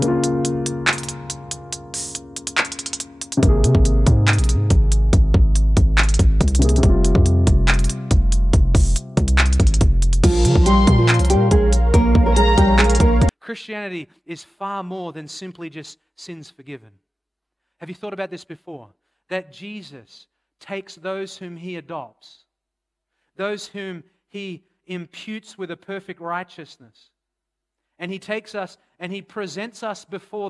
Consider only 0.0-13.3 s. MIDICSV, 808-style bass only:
0, 0, Header, 1, 2, 480
1, 0, Start_track
1, 0, Tempo, 425532
1, 26, Time_signature, 4, 2, 24, 8
1, 14992, End_track
2, 0, Start_track
2, 0, Title_t, "808-style bass"
2, 0, Program_c, 0, 38
2, 3866, Note_on_c, 0, 32, 107
2, 4105, Note_on_c, 0, 48, 99
2, 4122, Note_off_c, 0, 32, 0
2, 4220, Note_off_c, 0, 48, 0
2, 4226, Note_on_c, 0, 32, 103
2, 4572, Note_off_c, 0, 32, 0
2, 4586, Note_on_c, 0, 44, 110
2, 4946, Note_on_c, 0, 34, 100
2, 4963, Note_off_c, 0, 44, 0
2, 5125, Note_on_c, 0, 44, 100
2, 5142, Note_off_c, 0, 34, 0
2, 5297, Note_off_c, 0, 44, 0
2, 5307, Note_on_c, 0, 32, 104
2, 5767, Note_off_c, 0, 32, 0
2, 5786, Note_on_c, 0, 32, 111
2, 6017, Note_off_c, 0, 32, 0
2, 6026, Note_on_c, 0, 32, 107
2, 6487, Note_off_c, 0, 32, 0
2, 6506, Note_on_c, 0, 32, 105
2, 6967, Note_off_c, 0, 32, 0
2, 6986, Note_on_c, 0, 32, 103
2, 7216, Note_off_c, 0, 32, 0
2, 7227, Note_on_c, 0, 36, 102
2, 7687, Note_off_c, 0, 36, 0
2, 7706, Note_on_c, 0, 29, 110
2, 8052, Note_off_c, 0, 29, 0
2, 8066, Note_on_c, 0, 41, 104
2, 8412, Note_off_c, 0, 41, 0
2, 8426, Note_on_c, 0, 29, 107
2, 8887, Note_off_c, 0, 29, 0
2, 9148, Note_on_c, 0, 29, 105
2, 9608, Note_off_c, 0, 29, 0
2, 9626, Note_on_c, 0, 29, 108
2, 9857, Note_off_c, 0, 29, 0
2, 9866, Note_on_c, 0, 29, 102
2, 10097, Note_off_c, 0, 29, 0
2, 10346, Note_on_c, 0, 36, 103
2, 10807, Note_off_c, 0, 36, 0
2, 10825, Note_on_c, 0, 32, 102
2, 11056, Note_off_c, 0, 32, 0
2, 11066, Note_on_c, 0, 29, 109
2, 11527, Note_off_c, 0, 29, 0
2, 11546, Note_on_c, 0, 34, 107
2, 11786, Note_on_c, 0, 49, 103
2, 11803, Note_off_c, 0, 34, 0
2, 11900, Note_off_c, 0, 49, 0
2, 11906, Note_on_c, 0, 34, 102
2, 12251, Note_off_c, 0, 34, 0
2, 12266, Note_on_c, 0, 46, 114
2, 12626, Note_on_c, 0, 36, 103
2, 12643, Note_off_c, 0, 46, 0
2, 12806, Note_on_c, 0, 46, 103
2, 12823, Note_off_c, 0, 36, 0
2, 12977, Note_off_c, 0, 46, 0
2, 12987, Note_on_c, 0, 34, 104
2, 13447, Note_off_c, 0, 34, 0
2, 13466, Note_on_c, 0, 34, 113
2, 13697, Note_off_c, 0, 34, 0
2, 13706, Note_on_c, 0, 34, 104
2, 14167, Note_off_c, 0, 34, 0
2, 14186, Note_on_c, 0, 34, 108
2, 14647, Note_off_c, 0, 34, 0
2, 14665, Note_on_c, 0, 34, 108
2, 14896, Note_off_c, 0, 34, 0
2, 14907, Note_on_c, 0, 37, 106
2, 14992, Note_off_c, 0, 37, 0
2, 14992, End_track
0, 0, End_of_file